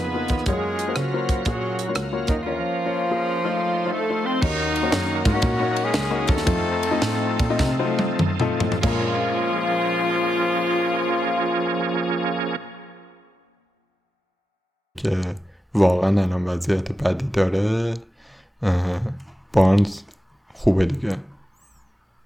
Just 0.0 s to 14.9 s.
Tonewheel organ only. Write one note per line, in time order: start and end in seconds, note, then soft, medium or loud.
0.00 0.45 F3 medium
0.00 0.45 D#4 medium
0.00 0.45 G#4 medium
0.00 0.45 B4 medium
0.48 2.42 F#3 medium
0.48 2.42 C#4 medium
0.48 2.42 A#4 medium
0.48 2.42 F5 soft
2.46 3.43 F3 medium
2.46 3.43 A#3 soft
2.46 3.43 C#4 soft
2.46 3.42 A#4 medium
3.44 4.41 F3 medium
3.44 4.41 D#4 medium
3.44 4.41 A4 medium
3.44 4.41 C5 medium
4.44 6.43 F#3 medium
4.44 6.43 A#3 medium
4.44 6.43 C#4 medium
4.44 6.43 D#4 medium
4.44 6.44 A#4 medium
6.46 8.79 F3 medium
6.46 8.79 A3 medium
6.46 8.79 C4 medium
6.46 8.79 D#4 medium
6.46 8.79 A4 medium
8.81 12.56 F3 medium
8.81 12.56 A#3 medium
8.81 12.56 C#4 medium
8.81 12.55 G#4 medium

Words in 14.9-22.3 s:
که واقعا الان وضعیت بدی داره بانز خوبه دیگه.